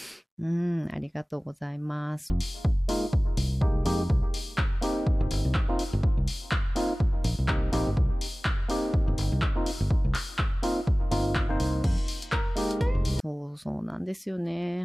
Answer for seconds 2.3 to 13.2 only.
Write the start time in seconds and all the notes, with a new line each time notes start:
2.30 F2
2.40 open hi-hat
2.65 kick
2.88 G#3 A#3 D#4 F4, open hi-hat
3.13 kick
3.37 C2, open hi-hat
3.61 G#3 A#3 D#4 G4, kick
3.85 F2 G#3 A#3 D#4 G4, open hi-hat
4.10 C2, kick
4.34 open hi-hat
4.58 kick, clap
4.81 A#3 C4 D#4 G4, open hi-hat
5.07 kick
5.21 G1
5.31 G1, open hi-hat
5.45 C2
5.55 kick, clap
5.69 A#3 C4 D#4 F4
5.79 open hi-hat
5.93 G1
6.03 kick
6.17 C2
6.28 open hi-hat
6.51 kick, clap
6.75 A#3 C4 D#4 F4, open hi-hat
7.00 kick
7.24 A#1, open hi-hat
7.39 C2
7.48 A#3 C4 D#4 G4, kick, clap
7.72 A#1 A#3 C4 D#4 G4, open hi-hat
7.87 G1
7.97 C2, kick
8.21 open hi-hat
8.45 kick, clap
8.68 A#3 C4 D#4 G4, open hi-hat
8.94 kick
9.08 G1
9.18 G1, open hi-hat
9.32 C2
9.42 kick, clap
9.56 A#3 C4 D#4 F4
9.66 open hi-hat
9.80 G1
9.91 kick
10.05 C2
10.14 clap, open hi-hat
10.39 kick, clap
10.63 A#3 C4 D#4 F4, open hi-hat
10.87 kick
11.11 G1 A#3 C4 D#4 F4, open hi-hat
11.35 kick, clap
11.49 A#3 C4 D#4 C5
11.60 C2, open hi-hat
11.84 F2, kick, closed hi-hat, crash
11.98 closed hi-hat
12.08 open hi-hat
12.22 closed hi-hat
12.32 A#4, kick, clap, closed hi-hat
12.56 G#3 A#3 D#4 G4, open hi-hat
12.71 closed hi-hat
12.81 C5, kick, closed hi-hat
12.95 F1
13.05 C2, open hi-hat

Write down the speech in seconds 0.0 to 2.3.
うん、ありがとうございます。